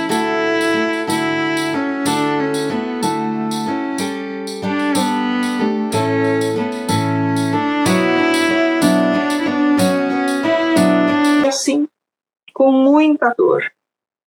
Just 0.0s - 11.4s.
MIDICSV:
0, 0, Header, 1, 5, 480
1, 0, Start_track
1, 0, Tempo, 645161
1, 83, Time_signature, 6, 3, 24, 8
1, 8510, End_track
2, 0, Start_track
2, 0, Title_t, "Steel-string acoustic guitar"
2, 0, Program_c, 0, 25
2, 66, Note_on_c, 0, 50, 66
2, 68, Note_on_c, 0, 57, 76
2, 71, Note_on_c, 0, 64, 71
2, 73, Note_on_c, 0, 66, 75
2, 77, Note_on_c, 0, 69, 81
2, 546, Note_off_c, 0, 57, 0
2, 548, Note_off_c, 0, 64, 0
2, 549, Note_on_c, 0, 57, 58
2, 554, Note_off_c, 0, 66, 0
2, 557, Note_on_c, 0, 64, 53
2, 563, Note_on_c, 0, 66, 60
2, 565, Note_off_c, 0, 69, 0
2, 568, Note_on_c, 0, 69, 66
2, 580, Note_off_c, 0, 50, 0
2, 789, Note_off_c, 0, 69, 0
2, 795, Note_off_c, 0, 64, 0
2, 795, Note_off_c, 0, 66, 0
2, 797, Note_off_c, 0, 57, 0
2, 798, Note_on_c, 0, 69, 64
2, 804, Note_on_c, 0, 64, 53
2, 804, Note_on_c, 0, 66, 62
2, 807, Note_on_c, 0, 57, 60
2, 810, Note_on_c, 0, 50, 54
2, 1284, Note_off_c, 0, 64, 0
2, 1284, Note_off_c, 0, 66, 0
2, 1284, Note_off_c, 0, 69, 0
2, 1287, Note_on_c, 0, 69, 51
2, 1288, Note_off_c, 0, 50, 0
2, 1293, Note_on_c, 0, 66, 45
2, 1303, Note_on_c, 0, 64, 43
2, 1522, Note_off_c, 0, 64, 0
2, 1526, Note_off_c, 0, 66, 0
2, 1526, Note_off_c, 0, 69, 0
2, 1527, Note_on_c, 0, 50, 81
2, 1529, Note_off_c, 0, 57, 0
2, 1531, Note_on_c, 0, 64, 70
2, 1532, Note_on_c, 0, 57, 77
2, 1535, Note_on_c, 0, 66, 74
2, 1536, Note_on_c, 0, 69, 86
2, 1996, Note_off_c, 0, 64, 0
2, 2001, Note_off_c, 0, 57, 0
2, 2002, Note_off_c, 0, 66, 0
2, 2004, Note_on_c, 0, 57, 58
2, 2005, Note_on_c, 0, 64, 55
2, 2006, Note_off_c, 0, 50, 0
2, 2010, Note_on_c, 0, 66, 64
2, 2013, Note_off_c, 0, 69, 0
2, 2016, Note_on_c, 0, 69, 59
2, 2241, Note_off_c, 0, 69, 0
2, 2245, Note_off_c, 0, 57, 0
2, 2245, Note_off_c, 0, 64, 0
2, 2245, Note_off_c, 0, 66, 0
2, 2250, Note_on_c, 0, 69, 68
2, 2254, Note_on_c, 0, 66, 66
2, 2258, Note_on_c, 0, 57, 55
2, 2258, Note_on_c, 0, 64, 59
2, 2262, Note_on_c, 0, 50, 56
2, 2719, Note_off_c, 0, 69, 0
2, 2722, Note_on_c, 0, 69, 45
2, 2724, Note_off_c, 0, 66, 0
2, 2729, Note_off_c, 0, 64, 0
2, 2733, Note_on_c, 0, 66, 49
2, 2734, Note_off_c, 0, 50, 0
2, 2738, Note_on_c, 0, 64, 45
2, 2960, Note_off_c, 0, 57, 0
2, 2963, Note_on_c, 0, 55, 74
2, 2964, Note_off_c, 0, 69, 0
2, 2968, Note_off_c, 0, 66, 0
2, 2971, Note_on_c, 0, 67, 86
2, 2972, Note_off_c, 0, 64, 0
2, 2973, Note_on_c, 0, 69, 80
2, 3429, Note_off_c, 0, 55, 0
2, 3438, Note_on_c, 0, 55, 57
2, 3441, Note_off_c, 0, 67, 0
2, 3446, Note_on_c, 0, 62, 67
2, 3450, Note_on_c, 0, 67, 63
2, 3451, Note_off_c, 0, 69, 0
2, 3454, Note_on_c, 0, 69, 69
2, 3673, Note_off_c, 0, 69, 0
2, 3675, Note_off_c, 0, 67, 0
2, 3678, Note_off_c, 0, 62, 0
2, 3682, Note_off_c, 0, 55, 0
2, 3682, Note_on_c, 0, 69, 68
2, 3684, Note_on_c, 0, 67, 69
2, 3687, Note_on_c, 0, 62, 59
2, 3690, Note_on_c, 0, 55, 52
2, 4150, Note_off_c, 0, 69, 0
2, 4159, Note_on_c, 0, 69, 54
2, 4161, Note_off_c, 0, 67, 0
2, 4167, Note_off_c, 0, 62, 0
2, 4168, Note_off_c, 0, 55, 0
2, 4170, Note_on_c, 0, 67, 48
2, 4175, Note_on_c, 0, 62, 45
2, 4403, Note_off_c, 0, 69, 0
2, 4408, Note_off_c, 0, 67, 0
2, 4408, Note_on_c, 0, 52, 81
2, 4409, Note_on_c, 0, 45, 79
2, 4410, Note_on_c, 0, 57, 66
2, 4411, Note_off_c, 0, 62, 0
2, 4414, Note_on_c, 0, 61, 80
2, 4417, Note_on_c, 0, 64, 72
2, 4419, Note_on_c, 0, 69, 80
2, 4870, Note_off_c, 0, 57, 0
2, 4878, Note_off_c, 0, 61, 0
2, 4879, Note_on_c, 0, 57, 60
2, 4881, Note_off_c, 0, 64, 0
2, 4886, Note_off_c, 0, 69, 0
2, 4887, Note_off_c, 0, 52, 0
2, 4887, Note_on_c, 0, 61, 51
2, 4888, Note_off_c, 0, 45, 0
2, 4890, Note_on_c, 0, 64, 59
2, 4895, Note_on_c, 0, 69, 60
2, 5112, Note_off_c, 0, 69, 0
2, 5117, Note_off_c, 0, 61, 0
2, 5117, Note_off_c, 0, 64, 0
2, 5120, Note_off_c, 0, 57, 0
2, 5121, Note_on_c, 0, 69, 70
2, 5125, Note_on_c, 0, 64, 65
2, 5126, Note_on_c, 0, 61, 62
2, 5129, Note_on_c, 0, 52, 62
2, 5129, Note_on_c, 0, 57, 57
2, 5130, Note_on_c, 0, 45, 60
2, 5591, Note_off_c, 0, 69, 0
2, 5596, Note_off_c, 0, 64, 0
2, 5600, Note_on_c, 0, 69, 57
2, 5605, Note_off_c, 0, 61, 0
2, 5605, Note_on_c, 0, 64, 49
2, 5607, Note_off_c, 0, 45, 0
2, 5607, Note_off_c, 0, 52, 0
2, 5607, Note_off_c, 0, 57, 0
2, 5618, Note_on_c, 0, 57, 42
2, 5840, Note_off_c, 0, 57, 0
2, 5840, Note_on_c, 0, 47, 78
2, 5842, Note_off_c, 0, 69, 0
2, 5843, Note_on_c, 0, 59, 94
2, 5845, Note_off_c, 0, 64, 0
2, 5847, Note_on_c, 0, 54, 77
2, 5848, Note_on_c, 0, 62, 87
2, 5850, Note_on_c, 0, 66, 87
2, 5855, Note_on_c, 0, 73, 91
2, 6072, Note_off_c, 0, 73, 0
2, 6078, Note_off_c, 0, 66, 0
2, 6081, Note_on_c, 0, 73, 53
2, 6082, Note_off_c, 0, 47, 0
2, 6082, Note_off_c, 0, 62, 0
2, 6084, Note_off_c, 0, 59, 0
2, 6086, Note_off_c, 0, 54, 0
2, 6086, Note_on_c, 0, 66, 47
2, 6091, Note_on_c, 0, 62, 46
2, 6096, Note_on_c, 0, 59, 44
2, 6302, Note_off_c, 0, 59, 0
2, 6310, Note_off_c, 0, 62, 0
2, 6311, Note_on_c, 0, 59, 57
2, 6313, Note_off_c, 0, 66, 0
2, 6319, Note_off_c, 0, 73, 0
2, 6319, Note_on_c, 0, 62, 64
2, 6322, Note_on_c, 0, 66, 69
2, 6328, Note_on_c, 0, 73, 66
2, 6546, Note_off_c, 0, 73, 0
2, 6550, Note_off_c, 0, 66, 0
2, 6551, Note_off_c, 0, 62, 0
2, 6555, Note_off_c, 0, 59, 0
2, 6555, Note_on_c, 0, 73, 74
2, 6559, Note_on_c, 0, 66, 62
2, 6560, Note_on_c, 0, 62, 72
2, 6564, Note_on_c, 0, 54, 63
2, 6564, Note_on_c, 0, 59, 65
2, 6567, Note_on_c, 0, 47, 60
2, 6784, Note_off_c, 0, 59, 0
2, 6792, Note_off_c, 0, 62, 0
2, 6793, Note_on_c, 0, 59, 59
2, 6798, Note_off_c, 0, 66, 0
2, 6799, Note_off_c, 0, 73, 0
2, 6801, Note_on_c, 0, 62, 60
2, 6803, Note_off_c, 0, 54, 0
2, 6805, Note_off_c, 0, 47, 0
2, 6807, Note_on_c, 0, 66, 72
2, 6810, Note_on_c, 0, 73, 62
2, 7027, Note_off_c, 0, 73, 0
2, 7031, Note_off_c, 0, 66, 0
2, 7036, Note_on_c, 0, 73, 60
2, 7037, Note_off_c, 0, 62, 0
2, 7038, Note_off_c, 0, 59, 0
2, 7040, Note_on_c, 0, 66, 50
2, 7046, Note_on_c, 0, 62, 51
2, 7051, Note_on_c, 0, 59, 49
2, 7271, Note_off_c, 0, 59, 0
2, 7271, Note_on_c, 0, 47, 83
2, 7277, Note_off_c, 0, 66, 0
2, 7277, Note_off_c, 0, 73, 0
2, 7277, Note_on_c, 0, 54, 91
2, 7280, Note_on_c, 0, 59, 82
2, 7284, Note_off_c, 0, 62, 0
2, 7285, Note_on_c, 0, 73, 87
2, 7286, Note_on_c, 0, 66, 101
2, 7505, Note_off_c, 0, 73, 0
2, 7514, Note_off_c, 0, 66, 0
2, 7514, Note_on_c, 0, 73, 53
2, 7516, Note_off_c, 0, 47, 0
2, 7519, Note_off_c, 0, 54, 0
2, 7520, Note_off_c, 0, 59, 0
2, 7523, Note_on_c, 0, 66, 52
2, 7531, Note_on_c, 0, 59, 45
2, 7752, Note_off_c, 0, 59, 0
2, 7757, Note_off_c, 0, 73, 0
2, 7761, Note_off_c, 0, 66, 0
2, 7761, Note_on_c, 0, 59, 64
2, 7764, Note_on_c, 0, 62, 61
2, 7774, Note_on_c, 0, 66, 68
2, 7778, Note_on_c, 0, 73, 67
2, 7993, Note_off_c, 0, 73, 0
2, 7996, Note_off_c, 0, 62, 0
2, 7996, Note_off_c, 0, 66, 0
2, 8000, Note_off_c, 0, 59, 0
2, 8002, Note_on_c, 0, 73, 73
2, 8005, Note_on_c, 0, 62, 70
2, 8005, Note_on_c, 0, 66, 74
2, 8009, Note_on_c, 0, 59, 70
2, 8012, Note_on_c, 0, 47, 59
2, 8013, Note_on_c, 0, 54, 61
2, 8232, Note_off_c, 0, 59, 0
2, 8237, Note_off_c, 0, 62, 0
2, 8240, Note_off_c, 0, 73, 0
2, 8240, Note_on_c, 0, 59, 54
2, 8242, Note_off_c, 0, 66, 0
2, 8245, Note_off_c, 0, 47, 0
2, 8246, Note_off_c, 0, 54, 0
2, 8246, Note_on_c, 0, 62, 61
2, 8254, Note_on_c, 0, 66, 64
2, 8255, Note_on_c, 0, 73, 69
2, 8465, Note_off_c, 0, 73, 0
2, 8474, Note_off_c, 0, 66, 0
2, 8474, Note_on_c, 0, 73, 56
2, 8477, Note_off_c, 0, 62, 0
2, 8479, Note_off_c, 0, 59, 0
2, 8483, Note_on_c, 0, 66, 64
2, 8486, Note_on_c, 0, 62, 56
2, 8510, Note_off_c, 0, 62, 0
2, 8510, Note_off_c, 0, 66, 0
2, 8510, Note_off_c, 0, 73, 0
2, 8510, End_track
3, 0, Start_track
3, 0, Title_t, "Twelve-string acoustic guitar"
3, 0, Program_c, 1, 25
3, 6329, Note_on_c, 1, 64, 72
3, 6796, Note_off_c, 1, 64, 0
3, 7763, Note_on_c, 1, 64, 75
3, 8231, Note_off_c, 1, 64, 0
3, 8510, End_track
4, 0, Start_track
4, 0, Title_t, "Cello"
4, 0, Program_c, 2, 42
4, 0, Note_on_c, 2, 64, 95
4, 87, Note_off_c, 2, 64, 0
4, 92, Note_on_c, 2, 64, 100
4, 778, Note_off_c, 2, 64, 0
4, 819, Note_on_c, 2, 64, 94
4, 1297, Note_on_c, 2, 61, 80
4, 1308, Note_off_c, 2, 64, 0
4, 1534, Note_on_c, 2, 62, 94
4, 1545, Note_off_c, 2, 61, 0
4, 1784, Note_on_c, 2, 61, 79
4, 1795, Note_off_c, 2, 62, 0
4, 2014, Note_on_c, 2, 59, 71
4, 2026, Note_off_c, 2, 61, 0
4, 2244, Note_on_c, 2, 57, 81
4, 2255, Note_off_c, 2, 59, 0
4, 2733, Note_on_c, 2, 61, 76
4, 2744, Note_off_c, 2, 57, 0
4, 3210, Note_off_c, 2, 61, 0
4, 3471, Note_on_c, 2, 62, 84
4, 3713, Note_on_c, 2, 59, 96
4, 3724, Note_off_c, 2, 62, 0
4, 4177, Note_on_c, 2, 57, 81
4, 4188, Note_off_c, 2, 59, 0
4, 4412, Note_off_c, 2, 57, 0
4, 4419, Note_on_c, 2, 61, 94
4, 4863, Note_off_c, 2, 61, 0
4, 4896, Note_on_c, 2, 59, 64
4, 5134, Note_on_c, 2, 61, 75
4, 5146, Note_off_c, 2, 59, 0
4, 5604, Note_on_c, 2, 62, 86
4, 5615, Note_off_c, 2, 61, 0
4, 5844, Note_on_c, 2, 64, 104
4, 5855, Note_off_c, 2, 62, 0
4, 6560, Note_on_c, 2, 62, 86
4, 6571, Note_off_c, 2, 64, 0
4, 6989, Note_off_c, 2, 62, 0
4, 6993, Note_on_c, 2, 64, 66
4, 7044, Note_on_c, 2, 62, 80
4, 7055, Note_off_c, 2, 64, 0
4, 7282, Note_on_c, 2, 61, 95
4, 7293, Note_off_c, 2, 62, 0
4, 7776, Note_on_c, 2, 64, 91
4, 7787, Note_off_c, 2, 61, 0
4, 8007, Note_on_c, 2, 62, 105
4, 8019, Note_off_c, 2, 64, 0
4, 8510, Note_off_c, 2, 62, 0
4, 8510, End_track
5, 0, Start_track
5, 0, Title_t, "Drums"
5, 85, Note_on_c, 9, 54, 96
5, 159, Note_off_c, 9, 54, 0
5, 452, Note_on_c, 9, 54, 69
5, 527, Note_off_c, 9, 54, 0
5, 693, Note_on_c, 9, 54, 24
5, 767, Note_off_c, 9, 54, 0
5, 816, Note_on_c, 9, 54, 90
5, 891, Note_off_c, 9, 54, 0
5, 1168, Note_on_c, 9, 54, 72
5, 1242, Note_off_c, 9, 54, 0
5, 1530, Note_on_c, 9, 54, 84
5, 1605, Note_off_c, 9, 54, 0
5, 1890, Note_on_c, 9, 54, 66
5, 1964, Note_off_c, 9, 54, 0
5, 2251, Note_on_c, 9, 54, 81
5, 2326, Note_off_c, 9, 54, 0
5, 2614, Note_on_c, 9, 54, 67
5, 2688, Note_off_c, 9, 54, 0
5, 2963, Note_on_c, 9, 54, 85
5, 3038, Note_off_c, 9, 54, 0
5, 3326, Note_on_c, 9, 54, 60
5, 3401, Note_off_c, 9, 54, 0
5, 3566, Note_on_c, 9, 54, 24
5, 3641, Note_off_c, 9, 54, 0
5, 3682, Note_on_c, 9, 54, 89
5, 3756, Note_off_c, 9, 54, 0
5, 4038, Note_on_c, 9, 54, 59
5, 4113, Note_off_c, 9, 54, 0
5, 4405, Note_on_c, 9, 54, 74
5, 4479, Note_off_c, 9, 54, 0
5, 4645, Note_on_c, 9, 54, 23
5, 4719, Note_off_c, 9, 54, 0
5, 4770, Note_on_c, 9, 54, 68
5, 4845, Note_off_c, 9, 54, 0
5, 5000, Note_on_c, 9, 54, 25
5, 5074, Note_off_c, 9, 54, 0
5, 5123, Note_on_c, 9, 54, 80
5, 5198, Note_off_c, 9, 54, 0
5, 5479, Note_on_c, 9, 54, 67
5, 5554, Note_off_c, 9, 54, 0
5, 5847, Note_on_c, 9, 54, 103
5, 5921, Note_off_c, 9, 54, 0
5, 6203, Note_on_c, 9, 54, 84
5, 6278, Note_off_c, 9, 54, 0
5, 6560, Note_on_c, 9, 54, 92
5, 6635, Note_off_c, 9, 54, 0
5, 6920, Note_on_c, 9, 54, 78
5, 6994, Note_off_c, 9, 54, 0
5, 7285, Note_on_c, 9, 54, 97
5, 7360, Note_off_c, 9, 54, 0
5, 7646, Note_on_c, 9, 54, 71
5, 7720, Note_off_c, 9, 54, 0
5, 8011, Note_on_c, 9, 54, 88
5, 8085, Note_off_c, 9, 54, 0
5, 8366, Note_on_c, 9, 54, 70
5, 8441, Note_off_c, 9, 54, 0
5, 8510, End_track
0, 0, End_of_file